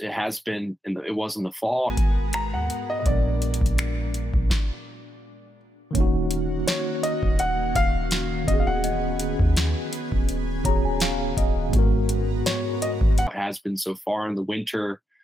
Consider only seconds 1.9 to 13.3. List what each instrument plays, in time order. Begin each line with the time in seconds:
Already playing: tine electric piano G#2 G#3 B3 F#4 A#4, ambient pad G#3 B3 F#4 A#4, grand piano G#5
1.97 808-style bass G#1, kick, closed hi-hat
2.33 grand piano A#5, finger snap, closed hi-hat
2.54 808-style bass D#2, grand piano F#5
2.70 closed hi-hat
2.90 grand piano D#5
2.99 tine electric piano A#2, grand piano D#5
3.04 808-style bass A#1, ambient pad A#2 D4, tine electric piano G#3 B3, grand piano D5, kick, closed hi-hat
3.09 tine electric piano D4 A#4
3.42 closed hi-hat
3.54 closed hi-hat
3.61 808-style bass A#1, kick
3.66 closed hi-hat
3.78 finger snap, closed hi-hat
4.14 closed hi-hat
4.34 808-style bass A#1, kick
4.50 kick, snare
5.91 tine electric piano D#3 A#3, ambient pad C#4, celesta C#5
5.95 808-style bass D#1, ambient pad D#3 A#3 F#4, tine electric piano C#4 D#4, kick, closed hi-hat
6.00 tine electric piano F#4
6.31 closed hi-hat
6.67 grand piano C#5, snare, closed hi-hat
7.03 grand piano D#5, closed hi-hat
7.23 808-style bass D#1, kick
7.39 grand piano F#5, closed hi-hat
7.75 808-style bass D#1, grand piano F5, kick, closed hi-hat
8.11 snare, closed hi-hat
8.44 808-style bass D#1, tine electric piano D#3 B3, ambient pad B3 G#4, grand piano D#5, kick
8.48 tine electric piano C#4 F#4, closed hi-hat
8.54 tine electric piano G#4
8.60 grand piano F5
8.67 grand piano F#5
8.84 celesta D#5, closed hi-hat
9.20 closed hi-hat
9.40 808-style bass D#2, kick
9.57 snare, closed hi-hat
9.93 closed hi-hat
10.12 808-style bass D#1, kick
10.29 closed hi-hat
10.63 808-style bass D#1, tine electric piano D#3 B3 C#4 F#4 A#5, celesta C#5, kick, closed hi-hat
10.68 tine electric piano G#4
10.85 tine electric piano G#5
11.00 tine electric piano F5, snare, closed hi-hat
11.37 808-style bass D#1, tine electric piano D#5, kick, closed hi-hat
11.69 tine electric piano G#2 G#3, ambient pad G#3 B3 F#4
11.73 808-style bass G#1, tine electric piano B3 F#4, ambient pad A#4, kick, closed hi-hat
11.79 tine electric piano A#4
12.09 closed hi-hat
12.46 grand piano C#5, snare, closed hi-hat
12.82 grand piano D#5, closed hi-hat
13.01 808-style bass G#1, kick
13.18 grand piano F#5, closed hi-hat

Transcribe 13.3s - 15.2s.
It has been so far in the winter.